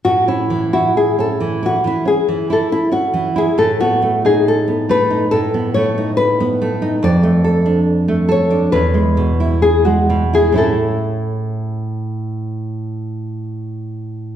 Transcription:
X:1
M:4/4
L:1/16
Q:1/4=68
K:A
V:1 name="Nylon-string guitar"
F E2 F G A2 F E G2 A E F2 G | A F2 G A2 B2 A2 c2 B4 | d6 c2 B4 G F2 G | A12 z4 |]
V:2 name="Nylon-string guitar"
A,, C E, E2 C E, E E, C E, E2 C E, E | A,, B, A, ^D2 B, A, D A,, B, A, D2 B, A, D | =F,, A, A D2 A, A D E,, G, B,, E2 G, B,, E | [A,,CE]16 |]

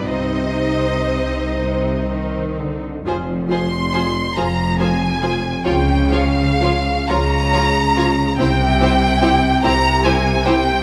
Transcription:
X:1
M:6/8
L:1/16
Q:3/8=46
K:Cm
V:1 name="Violin section"
c8- c2 z2 | [K:Fm] z2 c'4 b2 a4 | g2 f4 b6 | g6 b2 a2 g2 |]
V:2 name="Violin section"
e8- e z3 | [K:Fm] [Ac]2 [Ac]2 [Ac]2 [Ac]2 [Ac]2 [Ac]2 | [Fd]2 [Fd]2 [Fd]2 [Fd]2 [Fd]2 [Fd]2 | [Gc]2 [Gc]2 [Gc]2 [Gc]2 [Gc]2 [Gc]2 |]
V:3 name="Viola section"
[CE]8- [CE]3 z | [K:Fm] [F,F]2 [F,F]2 [F,F]2 [F,F]2 [F,F]2 [F,F]2 | [F,F]2 [F,F]2 [F,F]2 [F,F]2 [F,F]2 [F,F]2 | [C=E]2 [CE]2 [CE]2 [CE]2 [CE]2 [CE]2 |]
V:4 name="Cello section" clef=bass
C,6 C,2 E,2 D,2 | [K:Fm] F,,6 F,,6 | D,6 D,6 | C,6 C,6 |]
V:5 name="Double bass section" clef=bass
C,,8- C,,3 z | [K:Fm] F,,,6 F,,,6 | D,,6 D,,6 | C,,6 C,,6 |]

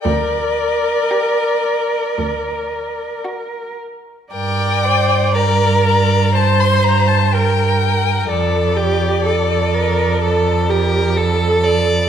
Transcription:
X:1
M:4/4
L:1/16
Q:1/4=60
K:Gm
V:1 name="Violin"
d12 z4 | g4 b4 a c' b a g4 | d12- d2 z2 |]
V:2 name="Violin"
z4 G4 z4 ^F4 | B2 c2 d2 d2 c4 B2 B2 | A2 G2 A4 A2 B2 A2 d2 |]
V:3 name="Viola"
B12- B2 z2 | d4 B4 c4 B4 | A2 G2 A2 B2 A2 G2 A4 |]
V:4 name="Cello" clef=bass
D,,4 z4 D,,4 z4 | G,,16 | F,,16 |]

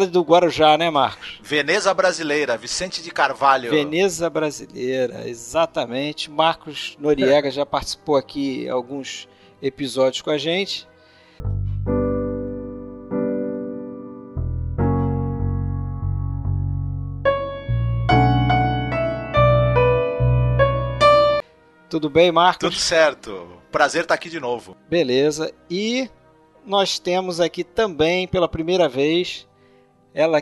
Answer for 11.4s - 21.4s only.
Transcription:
X:1
M:4/4
L:1/16
Q:1/4=72
K:F#phr
V:1 name="Grand piano"
z16 | z12 c4 | f2 f2 e2 d2 B4 c2 d2 |]
V:2 name="Grand piano"
z2 [G,B,D]2 z4 [G,B,D]2 z6 | [F,^A,C]16 | [D,A,C]6 z8 z2 |]
V:3 name="Fingered electric bass" clef=bass
G,,,12- G,,,2 E,,,2 | F,,,3 F,,,3 F,,,2 F,,,6 ^A,,,2 | B,,,6 B,,,3 z B,,,6 |]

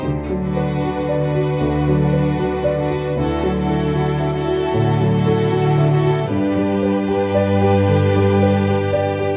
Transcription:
X:1
M:4/4
L:1/8
Q:1/4=77
K:G
V:1 name="Violin section"
z B2 B2 B2 B | A A2 A2 A2 A | B8 |]
V:2 name="Harp"
(3D, D F (3B d B (3D, D F (3B d B | (3D, E F (3A e A (3A, E F (3A e A | (3G,, D G (3B d B (3D, D G (3B d B |]
V:3 name="Grand piano"
(3D,, F, B (3F d F (3D,, F, B (3F d F | (3D,, F, A (3F e F (3A,, F, A (3F e F | (3G,, G, B (3G d G (3D, G, B (3G d G |]
V:4 name="Violin section"
z F2 F2 F2 F | F F2 F2 F2 F | G8 |]
V:5 name="Viola section"
z D2 D2 D2 D | E E2 E2 E2 E | D8 |]
V:6 name="Cello section" clef=bass
D,2 D,2 D,2 D,2 | D,2 D,2 D,2 D,2 | G,,8 |]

